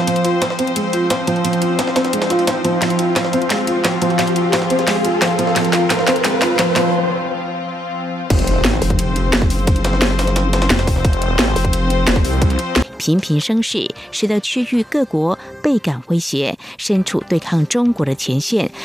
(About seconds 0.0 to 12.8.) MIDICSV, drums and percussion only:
0, 0, Header, 1, 2, 480
1, 0, Start_track
1, 0, Tempo, 342857
1, 104, Time_signature, 4, 2, 24, 8
1, 17955, End_track
2, 0, Start_track
2, 0, Title_t, "Drums"
2, 104, Note_on_c, 9, 42, 87
2, 104, Note_on_c, 9, 51, 90
2, 225, Note_off_c, 9, 42, 0
2, 225, Note_on_c, 9, 42, 38
2, 244, Note_off_c, 9, 51, 0
2, 344, Note_off_c, 9, 42, 0
2, 344, Note_on_c, 9, 42, 68
2, 344, Note_on_c, 9, 51, 70
2, 484, Note_off_c, 9, 42, 0
2, 484, Note_off_c, 9, 51, 0
2, 583, Note_on_c, 9, 42, 92
2, 584, Note_on_c, 9, 38, 113
2, 584, Note_on_c, 9, 51, 85
2, 704, Note_off_c, 9, 38, 0
2, 704, Note_on_c, 9, 38, 50
2, 723, Note_off_c, 9, 42, 0
2, 724, Note_off_c, 9, 51, 0
2, 823, Note_on_c, 9, 42, 68
2, 824, Note_on_c, 9, 51, 68
2, 844, Note_off_c, 9, 38, 0
2, 944, Note_off_c, 9, 42, 0
2, 944, Note_on_c, 9, 42, 40
2, 964, Note_off_c, 9, 51, 0
2, 1064, Note_off_c, 9, 42, 0
2, 1064, Note_on_c, 9, 42, 95
2, 1064, Note_on_c, 9, 51, 89
2, 1204, Note_off_c, 9, 42, 0
2, 1204, Note_off_c, 9, 51, 0
2, 1304, Note_on_c, 9, 51, 71
2, 1305, Note_on_c, 9, 42, 67
2, 1444, Note_off_c, 9, 51, 0
2, 1445, Note_off_c, 9, 42, 0
2, 1544, Note_on_c, 9, 38, 121
2, 1544, Note_on_c, 9, 42, 96
2, 1544, Note_on_c, 9, 51, 92
2, 1684, Note_off_c, 9, 38, 0
2, 1684, Note_off_c, 9, 42, 0
2, 1684, Note_off_c, 9, 51, 0
2, 1784, Note_on_c, 9, 42, 67
2, 1784, Note_on_c, 9, 51, 69
2, 1904, Note_off_c, 9, 51, 0
2, 1904, Note_on_c, 9, 51, 43
2, 1924, Note_off_c, 9, 42, 0
2, 2023, Note_off_c, 9, 51, 0
2, 2023, Note_on_c, 9, 51, 91
2, 2024, Note_on_c, 9, 42, 88
2, 2143, Note_off_c, 9, 42, 0
2, 2143, Note_on_c, 9, 42, 35
2, 2163, Note_off_c, 9, 51, 0
2, 2264, Note_off_c, 9, 42, 0
2, 2264, Note_on_c, 9, 42, 63
2, 2264, Note_on_c, 9, 51, 70
2, 2404, Note_off_c, 9, 42, 0
2, 2404, Note_off_c, 9, 51, 0
2, 2503, Note_on_c, 9, 38, 116
2, 2503, Note_on_c, 9, 42, 87
2, 2503, Note_on_c, 9, 51, 91
2, 2623, Note_off_c, 9, 38, 0
2, 2623, Note_on_c, 9, 38, 52
2, 2643, Note_off_c, 9, 42, 0
2, 2643, Note_off_c, 9, 51, 0
2, 2742, Note_off_c, 9, 38, 0
2, 2742, Note_on_c, 9, 38, 102
2, 2742, Note_on_c, 9, 51, 80
2, 2744, Note_on_c, 9, 42, 64
2, 2863, Note_off_c, 9, 38, 0
2, 2863, Note_on_c, 9, 38, 49
2, 2864, Note_off_c, 9, 42, 0
2, 2864, Note_on_c, 9, 42, 38
2, 2882, Note_off_c, 9, 51, 0
2, 2983, Note_on_c, 9, 51, 61
2, 2984, Note_off_c, 9, 42, 0
2, 2984, Note_on_c, 9, 42, 93
2, 3003, Note_off_c, 9, 38, 0
2, 3103, Note_off_c, 9, 51, 0
2, 3103, Note_on_c, 9, 38, 98
2, 3103, Note_on_c, 9, 51, 77
2, 3124, Note_off_c, 9, 42, 0
2, 3223, Note_off_c, 9, 38, 0
2, 3223, Note_on_c, 9, 38, 50
2, 3223, Note_on_c, 9, 42, 64
2, 3243, Note_off_c, 9, 51, 0
2, 3343, Note_on_c, 9, 51, 64
2, 3363, Note_off_c, 9, 38, 0
2, 3363, Note_off_c, 9, 42, 0
2, 3463, Note_on_c, 9, 42, 92
2, 3464, Note_off_c, 9, 51, 0
2, 3464, Note_on_c, 9, 38, 115
2, 3464, Note_on_c, 9, 51, 93
2, 3603, Note_off_c, 9, 42, 0
2, 3604, Note_off_c, 9, 38, 0
2, 3604, Note_off_c, 9, 51, 0
2, 3704, Note_on_c, 9, 42, 66
2, 3704, Note_on_c, 9, 51, 67
2, 3844, Note_off_c, 9, 42, 0
2, 3844, Note_off_c, 9, 51, 0
2, 3943, Note_on_c, 9, 38, 46
2, 3943, Note_on_c, 9, 42, 83
2, 3944, Note_on_c, 9, 51, 91
2, 4064, Note_off_c, 9, 42, 0
2, 4064, Note_on_c, 9, 42, 34
2, 4083, Note_off_c, 9, 38, 0
2, 4084, Note_off_c, 9, 51, 0
2, 4184, Note_off_c, 9, 42, 0
2, 4184, Note_on_c, 9, 42, 62
2, 4184, Note_on_c, 9, 51, 67
2, 4324, Note_off_c, 9, 42, 0
2, 4324, Note_off_c, 9, 51, 0
2, 4424, Note_on_c, 9, 38, 49
2, 4424, Note_on_c, 9, 42, 84
2, 4424, Note_on_c, 9, 51, 88
2, 4544, Note_off_c, 9, 38, 0
2, 4544, Note_on_c, 9, 38, 51
2, 4564, Note_off_c, 9, 42, 0
2, 4564, Note_off_c, 9, 51, 0
2, 4664, Note_on_c, 9, 42, 62
2, 4664, Note_on_c, 9, 51, 65
2, 4684, Note_off_c, 9, 38, 0
2, 4784, Note_off_c, 9, 42, 0
2, 4784, Note_on_c, 9, 42, 38
2, 4804, Note_off_c, 9, 51, 0
2, 4903, Note_off_c, 9, 42, 0
2, 4903, Note_on_c, 9, 38, 52
2, 4903, Note_on_c, 9, 42, 90
2, 4904, Note_on_c, 9, 51, 86
2, 5043, Note_off_c, 9, 38, 0
2, 5043, Note_off_c, 9, 42, 0
2, 5044, Note_off_c, 9, 51, 0
2, 5143, Note_on_c, 9, 42, 62
2, 5144, Note_on_c, 9, 51, 71
2, 5283, Note_off_c, 9, 42, 0
2, 5284, Note_off_c, 9, 51, 0
2, 5383, Note_on_c, 9, 38, 123
2, 5383, Note_on_c, 9, 42, 89
2, 5383, Note_on_c, 9, 51, 93
2, 5523, Note_off_c, 9, 38, 0
2, 5523, Note_off_c, 9, 42, 0
2, 5523, Note_off_c, 9, 51, 0
2, 5623, Note_on_c, 9, 42, 67
2, 5623, Note_on_c, 9, 51, 70
2, 5744, Note_off_c, 9, 51, 0
2, 5744, Note_on_c, 9, 51, 46
2, 5763, Note_off_c, 9, 42, 0
2, 5863, Note_off_c, 9, 51, 0
2, 5863, Note_on_c, 9, 51, 90
2, 5864, Note_on_c, 9, 38, 57
2, 5864, Note_on_c, 9, 42, 85
2, 5984, Note_off_c, 9, 42, 0
2, 5984, Note_on_c, 9, 42, 34
2, 6003, Note_off_c, 9, 51, 0
2, 6004, Note_off_c, 9, 38, 0
2, 6103, Note_on_c, 9, 51, 68
2, 6104, Note_off_c, 9, 42, 0
2, 6104, Note_on_c, 9, 42, 62
2, 6243, Note_off_c, 9, 51, 0
2, 6244, Note_off_c, 9, 42, 0
2, 6343, Note_on_c, 9, 38, 61
2, 6343, Note_on_c, 9, 42, 84
2, 6343, Note_on_c, 9, 51, 88
2, 6463, Note_off_c, 9, 38, 0
2, 6463, Note_on_c, 9, 38, 52
2, 6483, Note_off_c, 9, 42, 0
2, 6483, Note_off_c, 9, 51, 0
2, 6582, Note_on_c, 9, 51, 70
2, 6583, Note_on_c, 9, 42, 64
2, 6603, Note_off_c, 9, 38, 0
2, 6703, Note_on_c, 9, 38, 45
2, 6704, Note_off_c, 9, 42, 0
2, 6704, Note_on_c, 9, 42, 38
2, 6722, Note_off_c, 9, 51, 0
2, 6823, Note_on_c, 9, 46, 84
2, 6824, Note_off_c, 9, 38, 0
2, 6824, Note_off_c, 9, 42, 0
2, 6824, Note_on_c, 9, 38, 67
2, 6824, Note_on_c, 9, 42, 89
2, 6963, Note_off_c, 9, 46, 0
2, 6964, Note_off_c, 9, 38, 0
2, 6964, Note_off_c, 9, 42, 0
2, 7063, Note_on_c, 9, 51, 71
2, 7064, Note_on_c, 9, 42, 64
2, 7203, Note_off_c, 9, 51, 0
2, 7204, Note_off_c, 9, 42, 0
2, 7303, Note_on_c, 9, 38, 120
2, 7303, Note_on_c, 9, 51, 91
2, 7304, Note_off_c, 9, 38, 0
2, 7304, Note_on_c, 9, 38, 70
2, 7304, Note_on_c, 9, 42, 89
2, 7443, Note_off_c, 9, 51, 0
2, 7444, Note_off_c, 9, 38, 0
2, 7444, Note_off_c, 9, 42, 0
2, 7543, Note_on_c, 9, 42, 67
2, 7544, Note_on_c, 9, 51, 71
2, 7663, Note_on_c, 9, 38, 43
2, 7683, Note_off_c, 9, 42, 0
2, 7684, Note_off_c, 9, 51, 0
2, 7783, Note_off_c, 9, 38, 0
2, 7783, Note_on_c, 9, 38, 71
2, 7783, Note_on_c, 9, 42, 89
2, 7783, Note_on_c, 9, 51, 95
2, 7903, Note_off_c, 9, 42, 0
2, 7903, Note_on_c, 9, 42, 36
2, 7923, Note_off_c, 9, 38, 0
2, 7923, Note_off_c, 9, 51, 0
2, 8023, Note_off_c, 9, 42, 0
2, 8023, Note_on_c, 9, 38, 77
2, 8023, Note_on_c, 9, 42, 65
2, 8024, Note_on_c, 9, 51, 73
2, 8163, Note_off_c, 9, 38, 0
2, 8163, Note_off_c, 9, 42, 0
2, 8164, Note_off_c, 9, 51, 0
2, 8263, Note_on_c, 9, 38, 79
2, 8263, Note_on_c, 9, 42, 85
2, 8264, Note_off_c, 9, 38, 0
2, 8264, Note_on_c, 9, 38, 111
2, 8264, Note_on_c, 9, 51, 85
2, 8384, Note_off_c, 9, 38, 0
2, 8384, Note_on_c, 9, 38, 52
2, 8403, Note_off_c, 9, 42, 0
2, 8404, Note_off_c, 9, 51, 0
2, 8503, Note_off_c, 9, 38, 0
2, 8503, Note_on_c, 9, 38, 83
2, 8503, Note_on_c, 9, 42, 66
2, 8504, Note_on_c, 9, 51, 66
2, 8622, Note_off_c, 9, 42, 0
2, 8622, Note_on_c, 9, 42, 40
2, 8643, Note_off_c, 9, 38, 0
2, 8644, Note_off_c, 9, 51, 0
2, 8742, Note_off_c, 9, 42, 0
2, 8742, Note_on_c, 9, 38, 84
2, 8742, Note_on_c, 9, 42, 91
2, 8744, Note_on_c, 9, 51, 89
2, 8882, Note_off_c, 9, 38, 0
2, 8882, Note_off_c, 9, 42, 0
2, 8884, Note_off_c, 9, 51, 0
2, 8983, Note_on_c, 9, 38, 87
2, 8983, Note_on_c, 9, 42, 65
2, 8984, Note_on_c, 9, 51, 73
2, 9123, Note_off_c, 9, 38, 0
2, 9123, Note_off_c, 9, 42, 0
2, 9124, Note_off_c, 9, 51, 0
2, 9223, Note_on_c, 9, 38, 91
2, 9223, Note_on_c, 9, 42, 96
2, 9224, Note_off_c, 9, 38, 0
2, 9224, Note_on_c, 9, 38, 122
2, 9224, Note_on_c, 9, 51, 93
2, 9363, Note_off_c, 9, 42, 0
2, 9364, Note_off_c, 9, 38, 0
2, 9364, Note_off_c, 9, 51, 0
2, 9463, Note_on_c, 9, 51, 61
2, 9464, Note_on_c, 9, 38, 90
2, 9464, Note_on_c, 9, 42, 66
2, 9603, Note_off_c, 9, 51, 0
2, 9604, Note_off_c, 9, 38, 0
2, 9604, Note_off_c, 9, 42, 0
2, 11624, Note_on_c, 9, 36, 120
2, 11624, Note_on_c, 9, 42, 92
2, 11624, Note_on_c, 9, 49, 96
2, 11624, Note_on_c, 9, 51, 92
2, 11744, Note_off_c, 9, 42, 0
2, 11744, Note_on_c, 9, 42, 38
2, 11764, Note_off_c, 9, 36, 0
2, 11764, Note_off_c, 9, 49, 0
2, 11764, Note_off_c, 9, 51, 0
2, 11863, Note_on_c, 9, 51, 70
2, 11864, Note_off_c, 9, 42, 0
2, 11864, Note_on_c, 9, 42, 71
2, 12003, Note_off_c, 9, 51, 0
2, 12004, Note_off_c, 9, 42, 0
2, 12103, Note_on_c, 9, 38, 113
2, 12103, Note_on_c, 9, 42, 92
2, 12104, Note_off_c, 9, 38, 0
2, 12104, Note_on_c, 9, 38, 111
2, 12104, Note_on_c, 9, 51, 85
2, 12224, Note_off_c, 9, 38, 0
2, 12224, Note_on_c, 9, 38, 51
2, 12243, Note_off_c, 9, 42, 0
2, 12244, Note_off_c, 9, 51, 0
2, 12343, Note_on_c, 9, 46, 78
2, 12344, Note_on_c, 9, 51, 69
2, 12364, Note_off_c, 9, 38, 0
2, 12463, Note_on_c, 9, 42, 43
2, 12464, Note_on_c, 9, 36, 64
2, 12483, Note_off_c, 9, 46, 0
2, 12484, Note_off_c, 9, 51, 0
2, 12583, Note_off_c, 9, 42, 0
2, 12583, Note_on_c, 9, 42, 100
2, 12584, Note_on_c, 9, 51, 89
2, 12604, Note_off_c, 9, 36, 0
2, 12723, Note_off_c, 9, 42, 0
2, 12724, Note_off_c, 9, 51, 0
2, 12823, Note_on_c, 9, 42, 70
2, 12824, Note_on_c, 9, 51, 70
2, 12963, Note_off_c, 9, 42, 0
2, 12964, Note_off_c, 9, 51, 0
2, 13063, Note_on_c, 9, 38, 120
2, 13063, Note_on_c, 9, 42, 98
2, 13064, Note_off_c, 9, 38, 0
2, 13064, Note_on_c, 9, 38, 119
2, 13064, Note_on_c, 9, 51, 94
2, 13184, Note_on_c, 9, 36, 109
2, 13203, Note_off_c, 9, 42, 0
2, 13204, Note_off_c, 9, 38, 0
2, 13204, Note_off_c, 9, 51, 0
2, 13304, Note_on_c, 9, 46, 83
2, 13304, Note_on_c, 9, 51, 68
2, 13324, Note_off_c, 9, 36, 0
2, 13424, Note_off_c, 9, 51, 0
2, 13424, Note_on_c, 9, 51, 46
2, 13444, Note_off_c, 9, 46, 0
2, 13542, Note_on_c, 9, 42, 94
2, 13544, Note_on_c, 9, 36, 123
2, 13545, Note_off_c, 9, 51, 0
2, 13545, Note_on_c, 9, 51, 92
2, 13663, Note_off_c, 9, 42, 0
2, 13663, Note_on_c, 9, 42, 40
2, 13684, Note_off_c, 9, 36, 0
2, 13685, Note_off_c, 9, 51, 0
2, 13782, Note_off_c, 9, 42, 0
2, 13782, Note_on_c, 9, 42, 72
2, 13784, Note_on_c, 9, 38, 108
2, 13784, Note_on_c, 9, 51, 83
2, 13905, Note_off_c, 9, 38, 0
2, 13905, Note_on_c, 9, 38, 46
2, 13922, Note_off_c, 9, 42, 0
2, 13924, Note_off_c, 9, 51, 0
2, 14023, Note_off_c, 9, 38, 0
2, 14023, Note_on_c, 9, 38, 124
2, 14023, Note_on_c, 9, 42, 97
2, 14025, Note_off_c, 9, 38, 0
2, 14025, Note_on_c, 9, 38, 118
2, 14025, Note_on_c, 9, 51, 86
2, 14145, Note_off_c, 9, 38, 0
2, 14145, Note_on_c, 9, 38, 54
2, 14163, Note_off_c, 9, 42, 0
2, 14165, Note_off_c, 9, 51, 0
2, 14263, Note_on_c, 9, 46, 78
2, 14266, Note_off_c, 9, 38, 0
2, 14266, Note_on_c, 9, 38, 111
2, 14266, Note_on_c, 9, 51, 82
2, 14384, Note_on_c, 9, 42, 42
2, 14386, Note_off_c, 9, 38, 0
2, 14386, Note_on_c, 9, 38, 46
2, 14403, Note_off_c, 9, 46, 0
2, 14406, Note_off_c, 9, 51, 0
2, 14503, Note_off_c, 9, 42, 0
2, 14503, Note_on_c, 9, 42, 98
2, 14506, Note_off_c, 9, 38, 0
2, 14506, Note_on_c, 9, 38, 107
2, 14506, Note_on_c, 9, 51, 82
2, 14643, Note_off_c, 9, 42, 0
2, 14646, Note_off_c, 9, 38, 0
2, 14646, Note_off_c, 9, 51, 0
2, 14743, Note_on_c, 9, 42, 73
2, 14745, Note_on_c, 9, 38, 113
2, 14745, Note_on_c, 9, 51, 83
2, 14865, Note_off_c, 9, 38, 0
2, 14865, Note_off_c, 9, 51, 0
2, 14865, Note_on_c, 9, 38, 107
2, 14865, Note_on_c, 9, 51, 81
2, 14883, Note_off_c, 9, 42, 0
2, 14983, Note_off_c, 9, 38, 0
2, 14983, Note_on_c, 9, 38, 127
2, 14983, Note_on_c, 9, 42, 102
2, 14986, Note_off_c, 9, 38, 0
2, 14986, Note_off_c, 9, 51, 0
2, 14986, Note_on_c, 9, 38, 108
2, 14986, Note_on_c, 9, 51, 83
2, 15105, Note_off_c, 9, 38, 0
2, 15105, Note_off_c, 9, 51, 0
2, 15105, Note_on_c, 9, 38, 107
2, 15105, Note_on_c, 9, 51, 81
2, 15123, Note_off_c, 9, 42, 0
2, 15224, Note_on_c, 9, 36, 108
2, 15224, Note_on_c, 9, 46, 76
2, 15226, Note_off_c, 9, 51, 0
2, 15226, Note_on_c, 9, 51, 71
2, 15245, Note_off_c, 9, 38, 0
2, 15345, Note_on_c, 9, 38, 41
2, 15364, Note_off_c, 9, 36, 0
2, 15364, Note_off_c, 9, 46, 0
2, 15366, Note_off_c, 9, 51, 0
2, 15464, Note_on_c, 9, 36, 122
2, 15464, Note_on_c, 9, 42, 91
2, 15466, Note_on_c, 9, 51, 93
2, 15485, Note_off_c, 9, 38, 0
2, 15584, Note_off_c, 9, 42, 0
2, 15584, Note_on_c, 9, 42, 38
2, 15604, Note_off_c, 9, 36, 0
2, 15606, Note_off_c, 9, 51, 0
2, 15704, Note_off_c, 9, 42, 0
2, 15704, Note_on_c, 9, 42, 67
2, 15705, Note_on_c, 9, 51, 72
2, 15844, Note_off_c, 9, 42, 0
2, 15845, Note_off_c, 9, 51, 0
2, 15944, Note_on_c, 9, 38, 123
2, 15944, Note_on_c, 9, 42, 94
2, 15945, Note_off_c, 9, 38, 0
2, 15945, Note_on_c, 9, 38, 116
2, 15945, Note_on_c, 9, 51, 84
2, 16064, Note_off_c, 9, 38, 0
2, 16064, Note_on_c, 9, 38, 53
2, 16084, Note_off_c, 9, 42, 0
2, 16085, Note_off_c, 9, 51, 0
2, 16184, Note_on_c, 9, 46, 78
2, 16185, Note_on_c, 9, 51, 70
2, 16204, Note_off_c, 9, 38, 0
2, 16304, Note_on_c, 9, 36, 67
2, 16305, Note_on_c, 9, 42, 40
2, 16324, Note_off_c, 9, 46, 0
2, 16325, Note_off_c, 9, 51, 0
2, 16424, Note_off_c, 9, 42, 0
2, 16424, Note_on_c, 9, 42, 97
2, 16425, Note_on_c, 9, 51, 88
2, 16444, Note_off_c, 9, 36, 0
2, 16564, Note_off_c, 9, 42, 0
2, 16565, Note_off_c, 9, 51, 0
2, 16664, Note_on_c, 9, 42, 70
2, 16665, Note_on_c, 9, 51, 71
2, 16804, Note_off_c, 9, 42, 0
2, 16805, Note_off_c, 9, 51, 0
2, 16904, Note_on_c, 9, 38, 126
2, 16904, Note_on_c, 9, 42, 98
2, 16905, Note_off_c, 9, 38, 0
2, 16905, Note_on_c, 9, 38, 121
2, 16905, Note_on_c, 9, 51, 95
2, 17023, Note_on_c, 9, 36, 118
2, 17044, Note_off_c, 9, 42, 0
2, 17045, Note_off_c, 9, 38, 0
2, 17045, Note_off_c, 9, 51, 0
2, 17144, Note_on_c, 9, 46, 78
2, 17145, Note_on_c, 9, 51, 72
2, 17163, Note_off_c, 9, 36, 0
2, 17264, Note_off_c, 9, 51, 0
2, 17264, Note_on_c, 9, 51, 44
2, 17284, Note_off_c, 9, 46, 0
2, 17383, Note_on_c, 9, 42, 86
2, 17384, Note_off_c, 9, 51, 0
2, 17384, Note_on_c, 9, 36, 118
2, 17384, Note_on_c, 9, 51, 94
2, 17504, Note_off_c, 9, 42, 0
2, 17504, Note_on_c, 9, 42, 36
2, 17524, Note_off_c, 9, 36, 0
2, 17524, Note_off_c, 9, 51, 0
2, 17623, Note_off_c, 9, 42, 0
2, 17623, Note_on_c, 9, 42, 68
2, 17625, Note_on_c, 9, 51, 70
2, 17763, Note_off_c, 9, 42, 0
2, 17765, Note_off_c, 9, 51, 0
2, 17863, Note_on_c, 9, 38, 121
2, 17863, Note_on_c, 9, 42, 89
2, 17864, Note_off_c, 9, 38, 0
2, 17864, Note_on_c, 9, 38, 119
2, 17864, Note_on_c, 9, 51, 86
2, 17955, Note_off_c, 9, 38, 0
2, 17955, Note_off_c, 9, 42, 0
2, 17955, Note_off_c, 9, 51, 0
2, 17955, End_track
0, 0, End_of_file